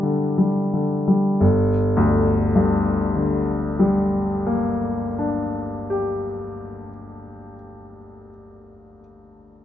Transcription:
0.00 1.37 G2 soft
0.00 0.03 D3 soft
0.00 0.60 D3 soft
0.00 0.38 G3 soft
0.00 1.46 D4 soft
0.00 1.45 E4 soft
0.00 0.70 G4 medium
0.00 0.73 G5 medium
0.38 0.95 G3 soft
0.73 1.29 D3 soft
1.08 1.41 G3 soft
1.40 4.49 G1 medium
1.97 5.06 D2 soft
2.55 5.64 G2 soft
3.15 6.24 D3 soft
3.79 6.88 G3 soft
4.47 7.55 A#3 soft
5.18 8.27 D4 soft
5.90 8.99 G4 soft

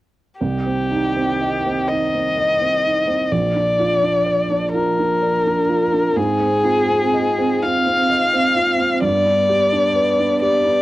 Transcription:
0.41 3.28 C2 soft
0.41 3.35 D#3 soft
0.41 1.90 G4 soft
0.66 1.05 C4 soft
0.90 1.30 D#4 soft
1.16 1.55 C4 soft
1.41 1.80 D#5 soft
1.66 2.04 C4 soft
1.89 2.28 D#4 soft
1.89 3.33 D#5 medium
2.14 2.52 C4 soft
2.38 2.75 D#5 soft
2.61 2.98 C4 soft
2.84 3.22 D#4 soft
3.07 3.31 C4 soft
3.31 6.13 A#1 soft
3.31 6.18 F3 soft
3.31 4.72 D5 medium
3.55 3.93 D4 soft
3.79 4.17 F4 soft
4.03 4.41 D4 soft
4.26 4.65 D5 soft
4.50 4.89 D4 soft
4.73 5.12 F4 soft
4.73 6.17 A#4 medium
4.99 5.37 D4 soft
5.22 5.60 D5 soft
5.46 5.83 D4 soft
5.69 6.07 F4 soft
5.92 6.17 D4 soft
6.16 8.99 G#2 soft
6.16 9.06 C4 soft
6.16 7.64 G#4 medium
6.40 6.80 C4 soft
6.64 7.04 F4 soft
6.89 7.29 C4 soft
7.14 7.53 D#5 soft
7.38 7.77 C4 soft
7.63 8.01 F4 soft
7.63 9.03 F5 medium
7.86 8.24 C4 soft
8.10 8.47 D#5 soft
8.33 8.71 C4 soft
8.56 8.94 F4 soft
8.80 9.03 C4 soft
9.02 10.81 G2 soft
9.02 10.81 B3 soft
9.02 10.40 D5 medium
9.25 9.63 D4 soft
9.49 9.86 G4 soft
9.72 10.09 D4 soft
9.95 10.33 B4 soft
10.19 10.56 D4 soft
10.42 10.79 G4 soft
10.42 10.81 D5 medium
10.65 10.81 D4 soft

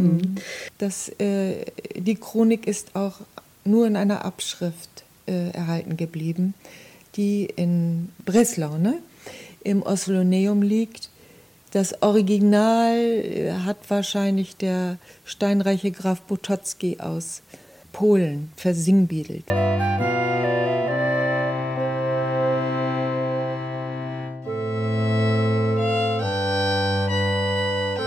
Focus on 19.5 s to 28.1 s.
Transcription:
19.50 20.01 G2 medium
19.50 19.82 B3 medium
19.50 19.99 F4 medium
19.55 19.77 E5 medium
19.79 19.99 G5 medium
19.99 20.87 B2 medium
19.99 20.89 B3 medium
19.99 20.92 F4 medium
19.99 20.45 F5 medium
20.44 20.68 D5 medium
20.66 20.89 E5 medium
20.87 24.21 C3 medium
20.87 21.76 C4 medium
20.87 21.78 E4 medium
20.87 21.49 D5 loud
21.77 24.09 C4 medium
21.77 24.22 E4 medium
21.77 23.53 C5 medium
24.45 26.24 A2 medium
24.45 26.24 C4 medium
24.45 26.24 A4 medium
24.45 25.75 E5 medium
25.79 26.21 F5 medium
26.22 28.00 G2 medium
26.22 27.09 D4 medium
26.22 27.10 B4 medium
26.22 27.08 G5 medium
27.10 27.96 D4 medium
27.10 28.00 B4 medium
27.10 27.96 B5 medium
27.98 28.06 A2 medium
27.98 28.06 C4 medium
27.98 28.06 A4 medium
27.98 28.06 G5 medium

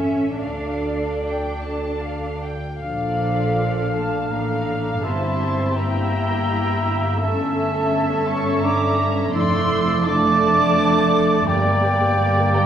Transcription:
0.00 0.42 A1 soft
0.00 0.42 C#4 soft
0.00 0.41 A4 soft
0.00 0.40 E5 soft
0.00 0.41 E5 soft
0.42 2.57 D2 soft
0.42 2.39 D4 soft
0.42 2.57 A4 soft
0.42 2.61 D5 soft
0.42 1.14 F5 soft
1.24 1.61 G5 soft
1.63 2.03 A5 soft
2.04 2.43 F5 soft
2.44 2.83 G5 soft
2.81 4.27 A#1 soft
2.81 4.27 A#2 soft
2.81 3.90 F3 soft
2.81 4.27 D4 soft
2.81 5.01 D4 soft
2.81 4.27 A4 soft
2.81 3.90 D5 soft
2.81 3.95 F5 medium
2.81 4.27 F5 soft
2.81 5.05 F5 soft
3.93 4.31 A3 soft
3.93 4.29 F5 soft
3.93 4.32 A5 medium
4.31 5.03 A1 soft
4.31 5.03 A2 soft
4.31 5.05 A#3 medium
4.31 5.03 D4 soft
4.31 5.03 A4 soft
4.31 5.03 F5 medium
4.31 5.03 F5 soft
4.31 5.03 A#5 medium
5.04 7.18 G1 soft
5.04 7.18 G2 soft
5.04 5.78 C4 medium
5.04 7.18 E4 soft
5.04 5.76 E4 soft
5.04 5.77 G4 soft
5.04 9.07 E5 soft
5.04 5.76 E5 soft
5.04 5.77 A5 medium
5.04 5.78 C6 medium
5.76 7.22 A#3 medium
5.76 7.19 E4 soft
5.76 7.20 G4 soft
5.76 7.19 E5 soft
5.76 7.22 G5 medium
5.76 7.22 A#5 medium
7.22 9.31 G1 soft
7.22 9.31 G2 soft
7.22 8.27 A3 medium
7.22 9.04 C#4 medium
7.22 9.32 C#4 medium
7.22 9.35 A4 soft
7.22 9.31 E5 soft
7.22 8.26 E5 medium
7.22 8.29 A5 medium
8.26 8.62 C#4 medium
8.26 8.63 A5 medium
8.26 8.62 C#6 medium
8.63 9.35 D4 medium
8.63 9.36 A#5 medium
8.63 9.09 D6 medium
9.35 11.44 F1 medium
9.35 11.44 F2 medium
9.35 10.05 A3 medium
9.35 11.44 A3 medium
9.35 10.06 E4 medium
9.35 10.05 A4 medium
9.35 11.44 D5 medium
9.35 10.05 D5 medium
9.35 10.04 C6 medium
9.35 10.08 E6 loud
10.06 11.45 A3 medium
10.06 11.30 D4 loud
10.06 11.45 A4 medium
10.06 11.45 D5 medium
10.06 11.48 A5 medium
10.06 11.49 D6 medium
11.47 12.65 G1 medium
11.47 12.65 G2 medium
11.47 12.53 G3 medium
11.47 11.64 G3 medium
11.47 12.65 A#3 medium
11.47 11.65 G4 medium
11.47 11.65 A#4 soft
11.47 12.65 D5 medium
11.47 12.53 D5 medium
11.47 12.56 G5 medium
11.65 11.84 A#3 medium
11.65 11.84 A#4 medium
11.65 11.84 D5 soft
11.83 12.01 G3 medium
11.83 12.01 G4 medium
11.83 12.02 A#4 medium
12.01 12.19 A#3 soft
12.01 12.19 A#4 soft
12.01 12.19 D5 soft
12.19 12.36 G3 medium
12.19 12.36 G4 medium
12.19 12.36 A#4 medium
12.37 12.55 A#3 soft
12.37 12.55 A#4 soft
12.37 12.55 D5 medium
12.54 12.65 G3 medium
12.54 12.65 A#3 medium
12.54 12.65 G4 medium
12.54 12.65 A#4 medium
12.54 12.65 G5 medium
12.54 12.65 A#5 medium

